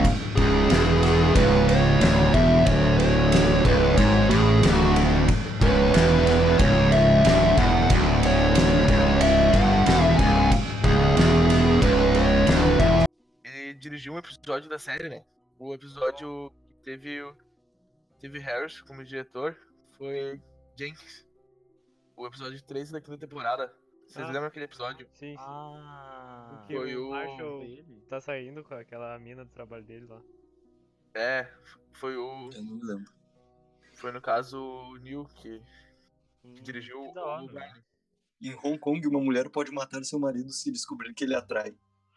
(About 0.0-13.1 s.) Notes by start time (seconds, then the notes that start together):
0.05 kick, ride
0.36 C#1 C#2 G#4, kick, ride
0.70 E1 E2, snare, ride
1.03 snare, ride
1.35 C#1 C#2 B4, kick, ride
1.68 C#5, ride
2.01 D1 D2, snare, ride
2.34 E1 E2 E5, kick, ride
2.65 D1 D2 C#5, kick, ride
2.98 C#5, ride
3.32 snare, ride
3.65 C#1 C#2 B4, kick, ride
3.97 G#1 G#2 C#5, kick, ride
4.29 A1 A2 G#4, ride
4.63 D1 D2, snare, ride
4.76 F#4
4.96 ride
5.28 kick, ride
5.61 C#1 C#2 B4, kick, ride
5.94 E1 E2, snare, ride
6.27 snare, ride
6.58 C#1 C#2 C#5, kick, ride
6.92 E5, ride
7.25 D1 D2, snare, ride
7.57 E1 E2 F#5, kick, ride
7.90 D1 D2, kick, ride
8.23 C#5, ride
8.55 snare, ride
8.88 C#1 C#2, kick, ride
9.21 E5, ride
9.52 G1 G2 F#5, kick, ride
9.86 E1 E2, snare, ride
10.04 E5
10.17 C#1 C#2 G#5, kick, ride
10.52 kick, ride
10.84 C#1 C#2 G#4, kick, ride
11.17 E1 E2, snare, ride
11.50 snare, ride
11.82 C#1 C#2 B4, kick, ride
12.15 C#5, ride
12.47 D1 D2, snare, ride
12.62 B4
12.79 E1 E2 E5, kick, ride
12.99 snare